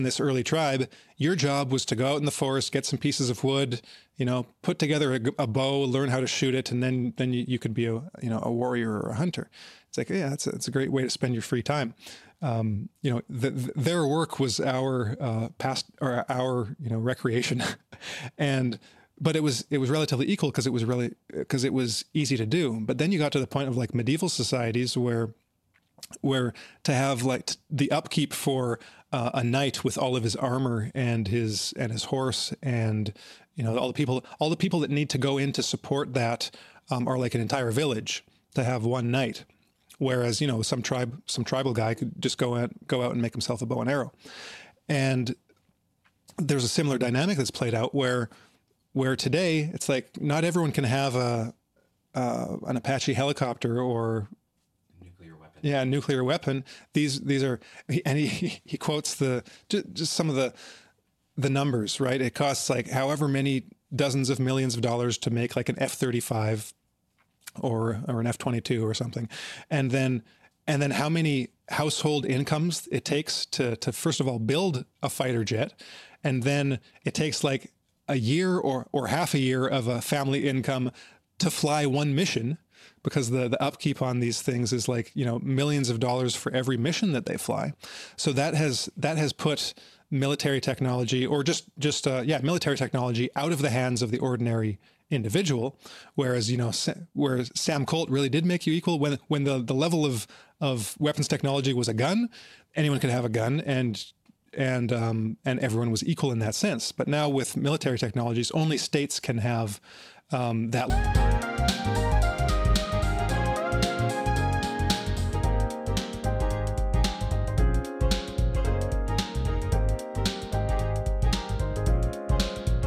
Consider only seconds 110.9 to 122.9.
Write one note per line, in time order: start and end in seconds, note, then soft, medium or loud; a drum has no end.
110.90 111.00 F1 medium
110.90 111.14 A#2 medium
110.90 111.12 G#3 medium
110.90 111.13 A#3 medium
110.90 111.13 C#4 medium
110.90 111.14 D#4 medium
110.90 111.14 G#4 medium
110.90 111.39 G#5 loud
111.04 111.12 F#1 medium
111.04 closed hi-hat medium
111.15 111.35 G#1 loud
111.15 111.95 C3 medium
111.15 111.95 A#3 medium
111.15 111.40 C4 loud
111.15 111.94 C4 medium
111.15 111.95 D#4 medium
111.15 111.40 G4 medium
111.15 113.27 G4 medium
111.15 111.96 G4 medium
111.15 111.40 A#4 loud
111.15 kick loud
111.15 closed hi-hat medium
111.15 tambourine medium
111.31 closed hi-hat medium
111.42 111.71 F5 loud
111.42 closed hi-hat medium
111.58 111.66 C2 loud
111.58 closed hi-hat medium
111.68 111.97 G5 loud
111.68 snare loud
111.68 closed hi-hat medium
111.68 tambourine medium
111.85 111.93 G#2 medium
111.85 111.97 C4 medium
111.85 111.98 G4 medium
111.85 111.98 A#4 medium
111.85 closed hi-hat medium
111.95 112.27 G#1 medium
111.95 113.28 D#3 medium
111.95 113.26 G#3 medium
111.95 115.40 G#3 medium
111.95 113.27 C4 medium
111.95 113.27 D#4 medium
111.95 113.28 G4 medium
111.95 112.12 A#5 loud
111.95 open hi-hat medium
111.95 tambourine medium
112.12 112.17 G#5 medium
112.12 kick loud
112.12 closed hi-hat medium
112.22 112.51 F5 loud
112.22 closed hi-hat medium
112.22 tambourine medium
112.38 112.46 C2 loud
112.38 closed hi-hat medium
112.48 112.75 D#5 medium
112.48 kick medium
112.48 snare medium
112.48 closed hi-hat medium
112.48 tambourine medium
112.65 112.73 A#1 medium
112.65 kick medium
112.65 closed hi-hat soft
112.75 113.04 D#5 loud
112.75 snare loud
112.75 closed hi-hat medium
112.75 tambourine loud
112.92 113.00 G#1 medium
112.92 113.05 D#4 medium
112.92 113.05 G4 medium
112.92 113.05 G#4 medium
112.92 closed hi-hat medium
113.02 113.14 G1 medium
113.02 113.29 F5 loud
113.02 kick medium
113.02 open hi-hat medium
113.02 tambourine medium
113.19 113.27 G#1 medium
113.19 113.31 D#4 medium
113.19 113.32 G4 medium
113.19 113.28 G#4 medium
113.19 closed hi-hat medium
113.29 113.49 A#1 loud
113.29 114.35 C#3 medium
113.29 114.36 A#3 medium
113.29 114.34 C4 medium
113.29 113.54 C#4 loud
113.29 114.34 C#4 medium
113.29 114.35 F4 medium
113.29 113.38 G4 medium
113.29 113.55 G#4 loud
113.29 113.55 C5 loud
113.29 113.54 G#5 loud
113.29 closed hi-hat medium
113.29 tambourine medium
113.37 114.37 G#4 medium
113.46 closed hi-hat medium
113.56 114.12 F5 loud
113.56 closed hi-hat medium
113.72 113.80 A#1 medium
113.72 closed hi-hat medium
113.82 snare loud
113.82 closed hi-hat medium
113.82 tambourine medium
113.99 114.07 A#2 medium
113.99 114.12 C#4 medium
113.99 114.12 G#4 medium
113.99 114.12 C5 medium
113.99 closed hi-hat medium
114.09 114.26 G#5 loud
114.09 open hi-hat medium
114.09 tambourine medium
114.26 114.34 A#1 medium
114.26 115.03 G#5 medium
114.26 closed hi-hat medium
114.36 114.56 F#1 loud
114.36 115.43 A#2 medium
114.36 115.41 A#3 medium
114.36 115.42 C#4 medium
114.36 115.43 D#4 medium
114.36 115.42 D#4 medium
114.36 115.42 G#4 medium
114.36 closed hi-hat medium
114.36 tambourine medium
114.53 closed hi-hat medium
114.63 muted fingered electric bass stroke medium
114.63 snare medium
114.63 closed hi-hat medium
114.63 tambourine medium
114.79 114.87 F1 medium
114.79 closed hi-hat medium
114.90 snare loud
114.90 closed hi-hat medium
114.90 tambourine loud
115.06 115.14 F#1 medium
115.06 closed hi-hat medium
115.17 115.29 F1 medium
115.17 open hi-hat medium
115.17 tambourine medium
115.33 115.41 F#1 medium
115.33 115.46 D#4 medium
115.33 115.46 G#4 medium
115.33 115.46 A#4 medium
115.33 closed hi-hat medium
115.43 116.24 A#3 medium
115.43 116.23 C4 medium
115.43 116.23 D#4 medium
115.43 116.24 G4 medium
115.43 kick loud
115.43 closed hi-hat medium
115.60 closed hi-hat medium
115.70 closed hi-hat medium
115.86 115.95 G1 medium
115.86 115.99 C4 medium
115.86 115.99 G4 medium
115.86 116.00 A#4 medium
115.86 closed hi-hat soft
115.97 snare loud
115.97 closed hi-hat medium
116.13 muted fingered electric bass stroke soft
116.13 closed hi-hat medium
116.23 116.36 G#1 medium
116.23 117.55 G#3 medium
116.23 117.55 C4 medium
116.23 117.03 D#4 medium
116.23 117.04 G4 medium
116.23 closed hi-hat medium
116.40 116.53 D#4 medium
116.40 116.53 G4 medium
116.40 116.53 G#4 medium
116.40 kick medium
116.40 closed hi-hat soft
116.50 116.71 G#1 medium
116.50 closed hi-hat medium
116.67 closed hi-hat medium
116.78 kick medium
116.78 closed hi-hat medium
116.94 117.02 A#1 medium
116.94 117.06 D#4 medium
116.94 117.07 G4 medium
116.94 117.07 G#4 medium
116.94 kick medium
116.94 closed hi-hat soft
117.04 snare loud
117.04 closed hi-hat medium
117.21 117.29 G#1 medium
117.21 117.31 D#4 medium
117.21 117.31 C5 medium
117.21 closed hi-hat medium
117.31 117.43 G1 medium
117.31 117.47 G4 medium
117.31 117.47 D#5 medium
117.31 kick medium
117.31 closed hi-hat medium
117.47 117.55 G#1 medium
117.47 117.73 D#4 medium
117.47 117.73 C5 medium
117.47 closed hi-hat medium
117.57 117.78 A#1 loud
117.57 118.63 C4 medium
117.57 118.63 C#4 medium
117.57 118.63 F4 medium
117.57 118.64 G#4 medium
117.57 kick loud
117.57 closed hi-hat medium
117.74 closed hi-hat medium
117.85 closed hi-hat medium
118.01 118.09 C2 medium
118.01 118.14 C#4 medium
118.01 118.14 G#4 medium
118.01 118.14 C5 medium
118.01 kick medium
118.01 closed hi-hat soft
118.11 snare medium
118.11 closed hi-hat medium
118.28 muted fingered electric bass stroke soft
118.28 closed hi-hat medium
118.38 118.50 A#1 medium
118.38 kick medium
118.38 closed hi-hat medium
118.54 118.67 C#4 medium
118.54 118.67 G#4 medium
118.54 118.67 C5 medium
118.54 kick medium
118.54 closed hi-hat soft
118.64 118.85 F#1 loud
118.64 119.70 A#3 medium
118.64 119.70 C#4 medium
118.64 119.71 D#4 medium
118.64 119.71 G#4 medium
118.64 closed hi-hat medium
118.81 closed hi-hat medium
118.92 kick medium
118.92 closed hi-hat medium
119.08 119.16 G#1 medium
119.08 119.21 D#4 medium
119.08 119.21 G#4 medium
119.08 119.21 A#4 medium
119.08 closed hi-hat soft
119.18 snare loud
119.18 closed hi-hat medium
119.35 119.43 C2 medium
119.35 closed hi-hat medium
119.45 119.57 F1 medium
119.45 119.63 D#4 medium
119.45 119.63 G#4 medium
119.45 119.63 A#4 medium
119.45 kick medium
119.45 closed hi-hat medium
119.62 119.70 F#1 medium
119.62 closed hi-hat soft
119.72 119.92 G#1 loud
119.72 120.52 A#3 medium
119.72 120.51 C4 medium
119.72 120.52 D#4 medium
119.72 120.53 G4 medium
119.72 kick loud
119.72 closed hi-hat medium
119.89 closed hi-hat medium
119.99 closed hi-hat medium
120.15 120.23 G1 medium
120.15 120.28 C4 medium
120.15 120.28 G4 medium
120.15 120.28 A#4 medium
120.15 closed hi-hat soft
120.25 snare loud
120.25 closed hi-hat medium
120.42 muted fingered electric bass stroke soft
120.42 closed hi-hat medium
120.52 120.65 G#1 medium
120.52 121.83 G#3 medium
120.52 121.31 C4 medium
120.52 121.32 D#4 medium
120.52 121.32 G4 medium
120.52 closed hi-hat medium
120.69 120.81 D#4 medium
120.69 120.82 G4 medium
120.69 120.82 G#4 medium
120.69 kick medium
120.69 closed hi-hat soft
120.79 120.99 G#1 medium
120.79 closed hi-hat medium
120.96 closed hi-hat medium
121.06 kick medium
121.06 closed hi-hat medium
121.22 121.30 A#1 medium
121.22 121.35 D#4 medium
121.22 121.35 G4 medium
121.22 121.35 G#4 medium
121.22 kick medium
121.22 closed hi-hat soft
121.33 121.59 A#4 medium
121.33 snare loud
121.33 closed hi-hat medium
121.49 121.57 G#1 medium
121.49 closed hi-hat medium
121.59 121.72 G1 medium
121.59 121.76 D#4 medium
121.59 121.75 C5 medium
121.59 kick medium
121.59 closed hi-hat medium
121.76 121.84 G#1 medium
121.76 121.85 C4 medium
121.76 122.02 G#4 medium
121.76 closed hi-hat medium
121.86 122.06 A#1 loud
121.86 122.87 G#3 medium
121.86 122.87 C4 medium
121.86 122.87 C#4 medium
121.86 122.87 F4 medium
121.86 kick loud
121.86 closed hi-hat medium
122.03 closed hi-hat medium
122.13 closed hi-hat medium
122.29 122.37 C2 medium
122.29 122.42 C#4 medium
122.29 122.42 G#4 medium
122.29 122.42 C5 medium
122.29 kick medium
122.29 closed hi-hat soft
122.40 snare loud
122.40 closed hi-hat medium
122.56 muted fingered electric bass stroke soft
122.56 closed hi-hat medium
122.67 122.79 A#1 medium
122.67 kick medium
122.67 closed hi-hat medium
122.83 122.87 C#4 medium
122.83 122.87 G#4 medium
122.83 122.87 C5 medium
122.83 kick medium
122.83 closed hi-hat soft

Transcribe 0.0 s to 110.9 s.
this early tribe, your job was to go out in the forest, get some pieces of wood, you know, put together a, a bow, learn how to shoot it, and then then you, you, could be a you know a warrior or a hunter. It's like yeah, that's a, that's a great way to spend your free time. Um, you know, the, the, their work was our uh, past or our you know recreation, and but it was it was relatively equal because it was really because it was easy to do. But then you got to the point of like medieval societies where where to have like the upkeep for uh, a knight with all of his armor and his and his horse and you know all the people all the people that need to go in to support that um, are like an entire village to have one knight whereas you know some tribe some tribal guy could just go out go out and make himself a bow and arrow and there's a similar dynamic that's played out where where today it's like not everyone can have a uh, an Apache helicopter or. Yeah, nuclear weapon. These these are and he he quotes the just, some of the the numbers, right? It costs like however many dozens of millions of dollars to make like an F thirty five or or an F twenty two or something, and then and then how many household incomes it takes to to first of all build a fighter jet, and then it takes like a year or, or half a year of a family income to fly one mission because the, the upkeep on these things is like, you know, millions of dollars for every mission that they fly. So that has, that has put military technology or just, just, uh, yeah, military technology out of the hands of the ordinary individual. Whereas, you know, where Sam Colt really did make you equal when, when the, the level of, of weapons technology was a gun, anyone could have a gun and and um, and everyone was equal in that sense. But now with military technologies, only states can have um, that